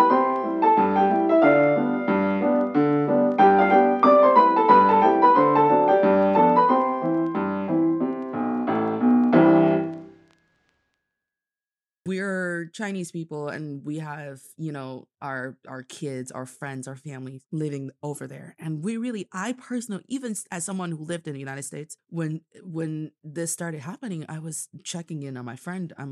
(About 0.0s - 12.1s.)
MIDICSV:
0, 0, Header, 1, 2, 480
1, 0, Start_track
1, 0, Key_signature, 0, "major"
1, 0, Tempo, 659341
1, 74, Time_signature, 2, 2, 24, 8
1, 8777, End_track
2, 0, Start_track
2, 0, Title_t, "Upright piano"
2, 0, Program_c, 0, 0
2, 0, Note_on_c, 0, 71, 76
2, 0, Note_on_c, 0, 83, 101
2, 70, Note_on_c, 0, 84, 86
2, 75, Note_on_c, 0, 48, 91
2, 76, Note_on_c, 0, 72, 59
2, 77, Note_off_c, 0, 71, 0
2, 77, Note_off_c, 0, 83, 0
2, 82, Note_on_c, 0, 79, 66
2, 278, Note_off_c, 0, 48, 0
2, 315, Note_on_c, 0, 55, 48
2, 316, Note_on_c, 0, 64, 49
2, 377, Note_off_c, 0, 84, 0
2, 430, Note_off_c, 0, 72, 0
2, 433, Note_off_c, 0, 79, 0
2, 447, Note_off_c, 0, 55, 0
2, 447, Note_off_c, 0, 64, 0
2, 453, Note_on_c, 0, 81, 98
2, 464, Note_on_c, 0, 69, 78
2, 562, Note_on_c, 0, 43, 86
2, 681, Note_off_c, 0, 81, 0
2, 682, Note_off_c, 0, 69, 0
2, 696, Note_on_c, 0, 79, 87
2, 709, Note_on_c, 0, 67, 66
2, 762, Note_off_c, 0, 43, 0
2, 796, Note_on_c, 0, 55, 58
2, 801, Note_on_c, 0, 64, 59
2, 887, Note_off_c, 0, 79, 0
2, 925, Note_off_c, 0, 67, 0
2, 927, Note_off_c, 0, 55, 0
2, 930, Note_off_c, 0, 64, 0
2, 941, Note_on_c, 0, 76, 96
2, 951, Note_on_c, 0, 64, 65
2, 1032, Note_on_c, 0, 77, 107
2, 1034, Note_off_c, 0, 64, 0
2, 1035, Note_off_c, 0, 76, 0
2, 1037, Note_on_c, 0, 50, 94
2, 1042, Note_on_c, 0, 74, 84
2, 1044, Note_on_c, 0, 65, 83
2, 1238, Note_off_c, 0, 50, 0
2, 1281, Note_on_c, 0, 55, 57
2, 1282, Note_on_c, 0, 59, 52
2, 1283, Note_on_c, 0, 62, 55
2, 1410, Note_off_c, 0, 55, 0
2, 1410, Note_off_c, 0, 59, 0
2, 1411, Note_off_c, 0, 62, 0
2, 1513, Note_on_c, 0, 43, 98
2, 1715, Note_off_c, 0, 43, 0
2, 1752, Note_on_c, 0, 55, 56
2, 1754, Note_on_c, 0, 59, 67
2, 1758, Note_on_c, 0, 62, 64
2, 1883, Note_off_c, 0, 55, 0
2, 1884, Note_off_c, 0, 59, 0
2, 1887, Note_off_c, 0, 62, 0
2, 1998, Note_on_c, 0, 50, 102
2, 2179, Note_off_c, 0, 77, 0
2, 2197, Note_off_c, 0, 50, 0
2, 2238, Note_on_c, 0, 55, 63
2, 2241, Note_on_c, 0, 59, 57
2, 2242, Note_on_c, 0, 62, 62
2, 2366, Note_off_c, 0, 55, 0
2, 2368, Note_off_c, 0, 59, 0
2, 2369, Note_off_c, 0, 62, 0
2, 2442, Note_off_c, 0, 74, 0
2, 2443, Note_off_c, 0, 65, 0
2, 2463, Note_on_c, 0, 79, 117
2, 2467, Note_on_c, 0, 43, 97
2, 2473, Note_on_c, 0, 67, 101
2, 2601, Note_off_c, 0, 67, 0
2, 2606, Note_off_c, 0, 79, 0
2, 2609, Note_on_c, 0, 77, 109
2, 2619, Note_on_c, 0, 65, 86
2, 2670, Note_off_c, 0, 43, 0
2, 2695, Note_on_c, 0, 79, 108
2, 2701, Note_on_c, 0, 55, 52
2, 2704, Note_off_c, 0, 65, 0
2, 2705, Note_on_c, 0, 59, 59
2, 2706, Note_off_c, 0, 77, 0
2, 2706, Note_on_c, 0, 62, 73
2, 2707, Note_on_c, 0, 67, 81
2, 2833, Note_off_c, 0, 55, 0
2, 2837, Note_off_c, 0, 59, 0
2, 2837, Note_off_c, 0, 62, 0
2, 2927, Note_off_c, 0, 79, 0
2, 2928, Note_off_c, 0, 67, 0
2, 2933, Note_on_c, 0, 86, 121
2, 2940, Note_on_c, 0, 48, 100
2, 2946, Note_on_c, 0, 74, 111
2, 3076, Note_off_c, 0, 74, 0
2, 3078, Note_on_c, 0, 84, 99
2, 3080, Note_off_c, 0, 86, 0
2, 3087, Note_on_c, 0, 72, 77
2, 3145, Note_off_c, 0, 48, 0
2, 3171, Note_on_c, 0, 83, 118
2, 3173, Note_on_c, 0, 55, 59
2, 3177, Note_off_c, 0, 72, 0
2, 3178, Note_on_c, 0, 60, 55
2, 3179, Note_off_c, 0, 84, 0
2, 3182, Note_on_c, 0, 64, 58
2, 3183, Note_on_c, 0, 71, 82
2, 3308, Note_off_c, 0, 55, 0
2, 3311, Note_off_c, 0, 60, 0
2, 3314, Note_off_c, 0, 64, 0
2, 3314, Note_off_c, 0, 71, 0
2, 3319, Note_off_c, 0, 83, 0
2, 3323, Note_on_c, 0, 81, 108
2, 3328, Note_on_c, 0, 69, 86
2, 3410, Note_on_c, 0, 83, 127
2, 3415, Note_on_c, 0, 43, 102
2, 3417, Note_off_c, 0, 69, 0
2, 3421, Note_off_c, 0, 81, 0
2, 3421, Note_on_c, 0, 71, 110
2, 3553, Note_off_c, 0, 71, 0
2, 3558, Note_off_c, 0, 83, 0
2, 3558, Note_on_c, 0, 81, 109
2, 3567, Note_on_c, 0, 69, 86
2, 3621, Note_off_c, 0, 43, 0
2, 3652, Note_on_c, 0, 79, 108
2, 3654, Note_on_c, 0, 55, 62
2, 3657, Note_off_c, 0, 69, 0
2, 3659, Note_off_c, 0, 81, 0
2, 3660, Note_on_c, 0, 60, 53
2, 3660, Note_on_c, 0, 67, 76
2, 3662, Note_on_c, 0, 64, 59
2, 3788, Note_off_c, 0, 55, 0
2, 3792, Note_off_c, 0, 60, 0
2, 3792, Note_off_c, 0, 67, 0
2, 3794, Note_off_c, 0, 64, 0
2, 3799, Note_off_c, 0, 79, 0
2, 3800, Note_on_c, 0, 83, 110
2, 3809, Note_on_c, 0, 71, 91
2, 3895, Note_on_c, 0, 84, 96
2, 3898, Note_off_c, 0, 71, 0
2, 3900, Note_off_c, 0, 83, 0
2, 3900, Note_on_c, 0, 50, 93
2, 3905, Note_on_c, 0, 72, 84
2, 4035, Note_off_c, 0, 72, 0
2, 4040, Note_off_c, 0, 84, 0
2, 4043, Note_on_c, 0, 81, 110
2, 4047, Note_on_c, 0, 69, 79
2, 4105, Note_off_c, 0, 50, 0
2, 4141, Note_on_c, 0, 54, 59
2, 4144, Note_on_c, 0, 60, 50
2, 4147, Note_on_c, 0, 62, 58
2, 4235, Note_off_c, 0, 81, 0
2, 4269, Note_off_c, 0, 69, 0
2, 4273, Note_off_c, 0, 54, 0
2, 4275, Note_off_c, 0, 60, 0
2, 4278, Note_off_c, 0, 62, 0
2, 4279, Note_on_c, 0, 79, 92
2, 4286, Note_on_c, 0, 67, 76
2, 4287, Note_on_c, 0, 74, 80
2, 4389, Note_on_c, 0, 43, 98
2, 4591, Note_off_c, 0, 43, 0
2, 4600, Note_off_c, 0, 67, 0
2, 4601, Note_off_c, 0, 74, 0
2, 4603, Note_off_c, 0, 79, 0
2, 4621, Note_on_c, 0, 81, 96
2, 4626, Note_on_c, 0, 53, 51
2, 4630, Note_on_c, 0, 69, 76
2, 4631, Note_on_c, 0, 59, 46
2, 4635, Note_on_c, 0, 62, 54
2, 4758, Note_off_c, 0, 53, 0
2, 4759, Note_off_c, 0, 69, 0
2, 4761, Note_off_c, 0, 59, 0
2, 4764, Note_off_c, 0, 62, 0
2, 4764, Note_off_c, 0, 81, 0
2, 4775, Note_on_c, 0, 83, 97
2, 4782, Note_on_c, 0, 71, 65
2, 4866, Note_off_c, 0, 71, 0
2, 4868, Note_on_c, 0, 84, 82
2, 4869, Note_off_c, 0, 83, 0
2, 4874, Note_on_c, 0, 48, 75
2, 4879, Note_on_c, 0, 72, 64
2, 4879, Note_on_c, 0, 79, 64
2, 5075, Note_off_c, 0, 48, 0
2, 5106, Note_on_c, 0, 52, 42
2, 5112, Note_on_c, 0, 60, 43
2, 5116, Note_on_c, 0, 64, 43
2, 5239, Note_off_c, 0, 52, 0
2, 5243, Note_off_c, 0, 60, 0
2, 5246, Note_off_c, 0, 64, 0
2, 5348, Note_on_c, 0, 43, 76
2, 5553, Note_off_c, 0, 43, 0
2, 5589, Note_on_c, 0, 52, 44
2, 5593, Note_on_c, 0, 64, 49
2, 5595, Note_on_c, 0, 60, 43
2, 5722, Note_off_c, 0, 52, 0
2, 5725, Note_off_c, 0, 64, 0
2, 5726, Note_off_c, 0, 60, 0
2, 5827, Note_on_c, 0, 48, 73
2, 6034, Note_off_c, 0, 48, 0
2, 6064, Note_on_c, 0, 47, 66
2, 6066, Note_on_c, 0, 35, 63
2, 6247, Note_off_c, 0, 47, 0
2, 6249, Note_off_c, 0, 35, 0
2, 6286, Note_off_c, 0, 84, 0
2, 6291, Note_off_c, 0, 72, 0
2, 6291, Note_off_c, 0, 79, 0
2, 6312, Note_on_c, 0, 33, 81
2, 6313, Note_on_c, 0, 45, 75
2, 6493, Note_off_c, 0, 33, 0
2, 6494, Note_off_c, 0, 45, 0
2, 6553, Note_on_c, 0, 47, 62
2, 6554, Note_on_c, 0, 35, 68
2, 6734, Note_off_c, 0, 47, 0
2, 6735, Note_off_c, 0, 35, 0
2, 6789, Note_on_c, 0, 36, 104
2, 6792, Note_on_c, 0, 43, 84
2, 6792, Note_on_c, 0, 52, 84
2, 6793, Note_on_c, 0, 55, 83
2, 6794, Note_on_c, 0, 60, 84
2, 6795, Note_on_c, 0, 64, 83
2, 7068, Note_off_c, 0, 36, 0
2, 7069, Note_off_c, 0, 43, 0
2, 7069, Note_off_c, 0, 52, 0
2, 7070, Note_off_c, 0, 55, 0
2, 7070, Note_off_c, 0, 60, 0
2, 7071, Note_off_c, 0, 64, 0
2, 8777, End_track
0, 0, End_of_file